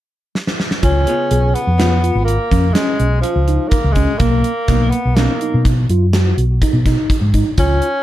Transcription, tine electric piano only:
0.83 F4
1.31 G#4
1.80 F4
2.04 F4
2.52 C#4
2.76 C#4
3.24 F4
3.48 D#4
3.96 C#4
4.21 A#3
4.70 A#3
5.17 C#4
5.42 D#4
5.90 F4
6.15 F#4
6.63 D#4
6.87 D#4
7.34 D#4
7.58 F4

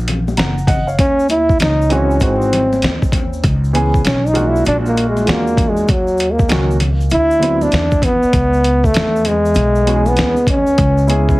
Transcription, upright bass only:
Already playing: A#1
0.38 F#1
0.99 D#2
1.60 C#2
2.21 G#1
2.83 D#2
3.44 C#2
4.05 B1
4.66 A#1
5.27 E2
5.89 D#2
6.50 C#2
7.11 D2
7.72 E2
8.23 muted upright bass stroke
8.33 C#2
8.95 E2
9.56 B1
10.17 D2
10.78 C#2

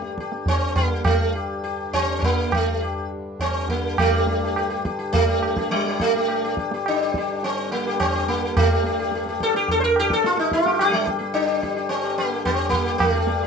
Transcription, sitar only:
Already playing: A3 G4
0.20 G4
0.48 C4
0.76 A#3
1.04 A3
1.35 G4
1.64 G4
1.93 C4
2.19 C4
2.24 A#3
2.54 A3
2.82 G4
3.41 C4
3.70 A#3
3.99 A3 G4
4.15 G4
4.28 G4
4.44 G4
4.57 G4
4.70 G4
4.85 G4
4.99 G4
5.13 A3
5.29 G4
5.58 G4
5.71 G3
5.89 G4
6.01 A3
6.15 G4
6.29 G4
6.44 G4
6.59 G4
6.74 G4
6.88 D4
7.02 G4
7.18 G4
7.44 C4
7.72 A#3
7.87 G4
8.00 C4
8.15 G4
8.28 A#3
8.57 A3
8.70 G4
8.86 G4
8.99 G4
9.15 G4
9.29 G4
9.43 A4
9.56 G4
9.71 A4
9.80 A#4 C5
9.99 G4
10.13 A4
10.26 F4
10.36 D#4 F4
10.53 F4
10.65 G4
10.81 G4
10.90 G3 A3
11.05 G4
11.19 G4
11.34 D4
11.46 G4
11.62 G4
11.76 G4
11.89 C4
12.03 G4
12.18 A#3
12.31 G4
12.45 C4
12.59 G4
12.69 A#3
12.87 G4
12.98 A3
13.15 G4
13.28 G4
13.43 G4

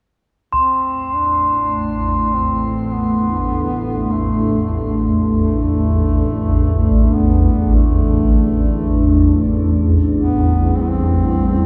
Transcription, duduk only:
0.54 C4
1.15 D4
2.34 C4
2.94 B3
4.13 A3
5.33 A3
7.14 B3
7.75 A3
10.16 B3
10.76 C4
10.81 B3
10.90 C4

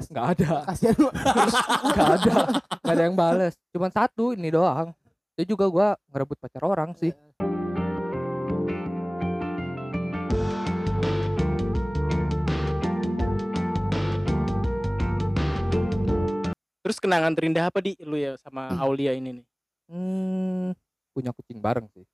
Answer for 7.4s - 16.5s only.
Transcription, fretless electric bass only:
10.31 G1
10.86 G1
11.39 D2
11.59 G1
11.75 muted fretless electric bass stroke
11.95 D2
13.19 G1
13.75 G1
14.28 D2
14.47 G1
14.84 G1
15.36 D2
15.56 F1
15.92 G1
16.08 F1

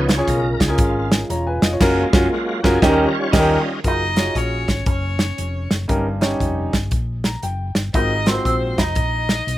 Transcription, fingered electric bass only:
Already playing: C#2
0.27 B1
0.61 C#2
0.79 G#1
1.30 E1
1.62 F1
1.80 F#1
2.13 F#1
2.64 F#1
2.82 D#2
3.33 D#2
3.84 F#1
4.36 A#1
4.68 G#1
4.86 F#1
5.38 F1
5.71 F#1
5.89 G1
6.40 F1
6.73 G1
6.92 A#1
7.43 F#1
7.75 G1
7.94 G#1
8.45 A#1
8.78 F1
8.96 A#1
9.47 B1

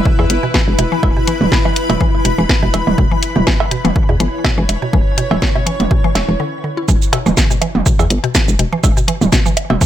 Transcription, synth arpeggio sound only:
0.06 B2
0.19 E3
0.43 B2
0.54 E3
0.79 B2
0.92 E3
1.17 B2
1.27 E3
1.52 B2
1.65 E3
1.90 B2
2.01 E3
2.25 B2
2.38 E3
2.63 B2
2.74 E3
2.98 B2
3.11 E3
3.36 B2
3.47 E3
3.71 B2
3.85 E3
4.09 B2
4.20 E3
4.44 B2
4.58 E3
4.82 B2
4.93 E3
5.18 B2
5.31 E3
5.56 B2
5.66 E3
5.91 B2
6.04 E3
6.29 E3
6.40 D3
6.64 D3
6.77 E4
6.88 E3
7.13 B2
7.26 E3
7.50 B2
7.62 E3
7.86 B2
7.99 E3
8.24 B2
8.35 E3
8.59 B2
8.73 E3
8.97 B2
9.08 E3
9.32 B2
9.46 E3
9.70 B2
9.81 E3

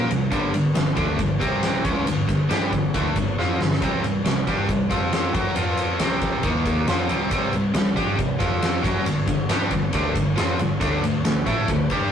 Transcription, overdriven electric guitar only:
0.10 C3 G3
0.31 G2 D3 G3
0.54 G2 D3
0.74 G2 D3
0.96 D3 A3 D4
1.18 G2 D3
1.39 C3 G3 C4
1.83 C#3 G#3 C#4
2.06 G2 D3
2.28 G2 D3
2.49 G3 D4 G4
2.72 G2 D3
2.94 D3 A3 D4
3.17 G2 D3
3.39 F3 C4 F4
3.60 G2 D3
3.82 C3 G3 C4
4.04 C3 G3
4.26 C3 G3
4.48 G3 D4 G4
4.69 C3 G3
4.90 F3 C4 F4
5.34 F#3 C#4 F#4
5.56 F3 C4 F4
6.00 C3 G3 C4
6.44 D#3 A#3 D#4
6.88 F3 C4 F4
7.09 C3 G3 C4
7.30 C3 G3 C4
7.52 C3 G3
7.74 C3 G3
7.96 G3 D4 G4
8.17 C3 G3
8.39 F3 C4 F4
8.82 F#3 C#4 F#4
9.04 G2 D3
9.27 G2 D3
9.49 G3 D4 G4
9.71 G2 D3
9.93 D3 A3 D4
10.15 G2 D3
10.36 F3 C4 F4
10.60 G2 D3
10.81 D3 A3 D4
11.02 D3 A3
11.25 D3 A3
11.46 A3 E4 A4
11.70 D3 A3
11.91 G3 D4 G4

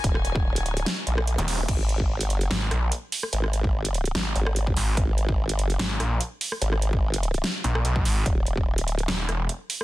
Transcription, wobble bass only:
0.04 D#1
0.61 D1
1.07 A#1
1.59 D#1
1.68 G#1
2.25 G1
3.33 G#1
4.36 G#1
4.97 G#1
5.54 G1
6.62 G#1
8.26 D#1
8.83 D1

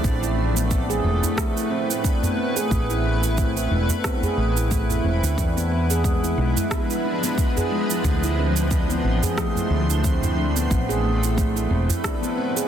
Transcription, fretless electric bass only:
0.04 A1
1.04 E1
2.71 A1
3.71 E1
4.37 A1
5.04 E1
5.23 D2
5.38 E2
6.38 B1
8.04 D2
9.04 A1
9.70 D2
10.71 A1
11.70 E1

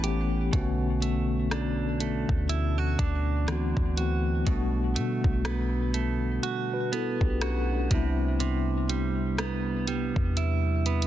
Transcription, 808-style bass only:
Already playing: A1
0.53 B1
2.29 D2
2.99 D2
3.77 D2
4.47 B1
4.96 B2
5.25 B1
7.21 B1
7.91 C2
10.16 E2

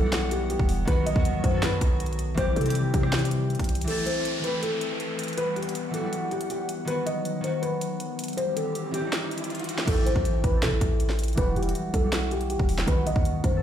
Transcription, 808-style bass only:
Already playing: B1
0.59 E1
0.88 B1
1.16 D#2
1.44 F#2
1.81 B1
2.38 C2
2.56 C3
2.94 C3
3.60 C2
9.88 A1
10.16 A1
10.44 A1
10.63 C3
10.72 A1
10.81 A1
11.38 E1
11.56 E1
11.94 B1
12.60 E1
12.88 B1
13.16 D#2
13.44 F#2

